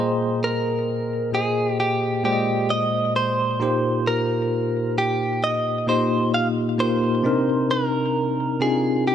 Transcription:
Already playing: tine electric piano A#2 A#3 G#4 C5 G5 A#5, clean electric guitar C5
0.00 tine electric piano D#5
0.44 clean electric guitar A#4
1.32 tine electric piano A#2 A#3 G#4 C5 D#5, clean electric guitar G#4
1.80 clean electric guitar G4
2.23 tine electric piano A#2 G#3 A#3 C5 D5, clean electric guitar G4
2.32 tine electric piano D#5
2.70 clean electric guitar D#5
3.16 clean electric guitar C5
3.59 tine electric piano A#2 A#3 D#4 F4 G4 C5
4.07 clean electric guitar A#4
4.98 clean electric guitar G4
5.44 clean electric guitar D#5
5.87 tine electric piano A#2 A#3 D#4 F4 G4 D#5, clean electric guitar C5
6.34 clean electric guitar F5
6.78 tine electric piano A#2 A#3 D#4 F4 G4 A#4, clean electric guitar C5
7.23 tine electric piano C3 C4 D4 D#4 A#4
7.71 clean electric guitar A#4
8.60 tine electric piano C3 C4 D4 D#4 F4, clean electric guitar G#4
9.07 clean electric guitar G4

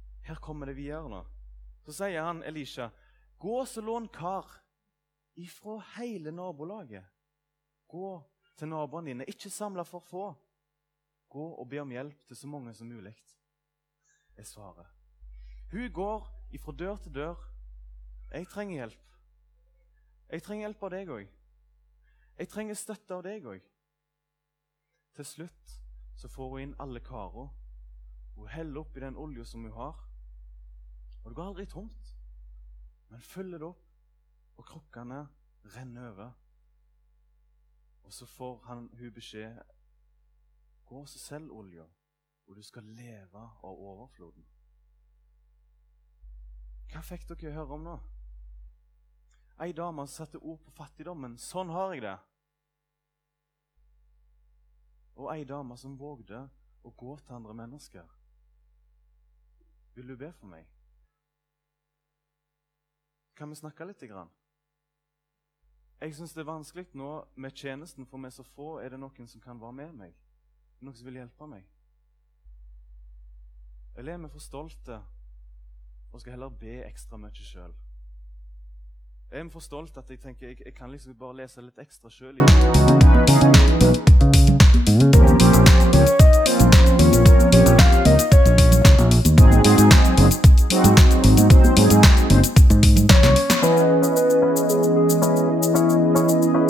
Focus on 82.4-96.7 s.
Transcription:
Already playing: analog polysynth E3 B3 C#4 D#4 F#4
82.48 kick, snare, closed hi-hat
82.61 closed hi-hat
82.74 fingered electric bass C#2, open hi-hat
82.88 fingered electric bass C#3, closed hi-hat, high conga
83.00 analog polysynth E3 B3 C#4 D#4 B4, kick, closed hi-hat
83.14 high conga
83.27 fingered electric bass C#3, analog polysynth E3 B3 C#4 D#4 G#4, open hi-hat
83.41 fingered electric bass C#3, closed hi-hat
83.54 kick, snare, closed hi-hat
83.68 closed hi-hat
83.80 fingered electric bass B1, analog polysynth E3 B3 C#4 D#4 B4, open hi-hat, high conga
83.94 closed hi-hat
84.07 kick, closed hi-hat
84.21 fingered electric bass C#3, closed hi-hat
84.34 kick, open hi-hat
84.47 closed hi-hat, low conga
84.60 kick, snare, closed hi-hat
84.74 closed hi-hat, high conga
84.87 fingered electric bass G#2, open hi-hat
85.00 fingered electric bass C#3, closed hi-hat, high conga
85.13 fingered electric bass D#2, analog polysynth F3 A#3 C4 C#4 G4, soft synth lead A#4, kick, closed hi-hat, shaker
85.27 high conga, shaker
85.39 fingered electric bass A#1, analog polysynth F3 A#3 C4 C#4 G4, soft synth lead C5, open hi-hat
85.53 fingered electric bass A#1, closed hi-hat, shaker
85.66 kick, snare, closed hi-hat, shaker
85.80 closed hi-hat, shaker
85.92 fingered electric bass C#2, analog polysynth F3 A#3 C4 C#4 G4, soft synth lead C#5, open hi-hat
86.07 closed hi-hat, shaker
86.19 soft synth lead D#5, kick, closed hi-hat, shaker
86.33 closed hi-hat, shaker
86.45 analog polysynth F3 A#3 C4 C#4 F4, soft synth lead C5, open hi-hat
86.60 fingered electric bass A#1, closed hi-hat, low conga, shaker
86.72 kick, snare, closed hi-hat, shaker
86.86 closed hi-hat, shaker
86.99 fingered electric bass D#2, soft synth lead C#5, open hi-hat
87.12 fingered electric bass A#1, closed hi-hat, high conga, shaker
87.25 analog polysynth F3 A#3 C4 C#4 A#4, kick, closed hi-hat, shaker
87.40 high conga, shaker
87.51 fingered electric bass A#1, analog polysynth F3 A#3 C4 C#4 G4, soft synth lead C#5, open hi-hat
87.66 fingered electric bass A#1, closed hi-hat, shaker
87.79 soft synth lead F5, kick, snare, closed hi-hat, shaker
87.92 closed hi-hat, shaker
88.04 fingered electric bass C#2, analog polysynth F3 A#3 C4 C#4 A#4, soft synth lead D#5, open hi-hat, high conga
88.19 closed hi-hat, shaker
88.32 soft synth lead C#5, kick, closed hi-hat, shaker
88.45 fingered electric bass A#1, closed hi-hat, shaker
88.58 kick, open hi-hat
88.71 closed hi-hat, low conga, shaker
88.85 fingered electric bass C#2, kick, snare, closed hi-hat, shaker
88.98 fingered electric bass A#1, closed hi-hat, high conga, shaker
89.11 open hi-hat
89.25 fingered electric bass D#2, closed hi-hat, high conga, shaker
89.37 fingered electric bass G#1, analog polysynth F#3 G#3 C4 D#4 G#4, kick, closed hi-hat, shaker
89.52 high conga, shaker
89.64 fingered electric bass G#2, analog polysynth F#3 G#3 C4 D#4 G#4, open hi-hat
89.78 fingered electric bass G#2, closed hi-hat, shaker
89.91 kick, snare, closed hi-hat, shaker
90.05 closed hi-hat, shaker
90.17 fingered electric bass F#1, analog polysynth F#3 G#3 C4 D#4 G#4, open hi-hat
90.31 closed hi-hat, shaker
90.44 kick, closed hi-hat, shaker
90.58 closed hi-hat, shaker
90.70 analog polysynth F#3 G#3 C4 D#4 F#4, open hi-hat
90.84 fingered electric bass G#2, closed hi-hat, low conga, shaker
90.97 kick, snare, closed hi-hat, shaker
91.11 closed hi-hat, shaker
91.24 fingered electric bass G#1, open hi-hat
91.37 fingered electric bass G#2, closed hi-hat, high conga, shaker
91.50 analog polysynth F#3 G#3 C4 D#4 C5, kick, closed hi-hat, shaker
91.64 high conga, shaker
91.76 fingered electric bass G#2, analog polysynth F#3 G#3 C4 D#4 G#4, open hi-hat
91.90 fingered electric bass G#2, closed hi-hat, shaker
92.03 kick, snare, closed hi-hat, shaker
92.17 closed hi-hat, shaker
92.29 fingered electric bass F#1, analog polysynth F#3 G#3 C4 D#4 C5, open hi-hat, high conga
92.44 closed hi-hat, shaker
92.56 kick, closed hi-hat, shaker
92.70 fingered electric bass G#2, closed hi-hat, shaker
92.83 kick, open hi-hat
92.96 closed hi-hat, low conga, shaker
93.09 soft synth lead C#5, kick, snare, closed hi-hat, high tom, shaker
93.23 fingered electric bass C2, snare, closed hi-hat, high conga, low conga, shaker
93.36 open hi-hat
93.50 snare, closed hi-hat, high conga, shaker
93.61 analog polysynth E3 B3 C#4 G#4 D#5, clean electric guitar C#4 E4 B4, soft synth lead B4, shaker
93.77 shaker
94.02 clean electric guitar C#4 E4 B4, shaker
94.16 soft synth lead B4, shaker
94.29 muted clean electric guitar stroke, shaker
94.42 clean electric guitar C#4 E4 B4
94.56 shaker
94.69 soft synth lead G#4, shaker
94.83 shaker
94.96 soft synth lead G#4
95.10 shaker
95.22 clean electric guitar C#4 E4 B4, shaker
95.36 shaker
95.49 soft synth lead E4
95.63 shaker
95.75 clean electric guitar C#4 E4 C#5, shaker
95.89 shaker
96.15 clean electric guitar C#4 E4 C#5, shaker
96.29 shaker
96.42 muted clean electric guitar stroke, shaker
96.54 clean electric guitar C#4 E4 B4

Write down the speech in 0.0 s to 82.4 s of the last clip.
her kommer det videre nå. Så sier han Elisha, 'Gå så lån kar ifra hele nabolaget.' Gå til naboene dine, ikke samle for få. Gå og be om hjelp til så mange som mulig, er svaret. Hun går ifra dør til dør. Jeg trenger hjelp. Jeg trenger hjelp av deg òg. Jeg trenger støtte av deg òg. Til slutt så får hun inn alle karene. Hun heller oppi den olja som hun har. Og det går aldri tomt. Men følger det opp, og krukkene renner over. Og så får han, hun beskjed Gå og selg olja, og du skal leve av overfloden. Hva fikk dere høre om nå? Ei dame satte ord på fattigdommen. Sånn har jeg det. Og ei dame som vågde å gå til andre mennesker. Vil du be for meg? Kan vi snakke litt? Grann? Jeg syns det er vanskelig nå med tjenesten, for vi er så få. Er det noen som kan være med meg? Noen som vil hjelpe meg? Eller er vi for stolte og skal heller be ekstra mye sjøl. Er for stolt at jeg tenker jeg, jeg kan liksom bare lese litt ekstra sjøl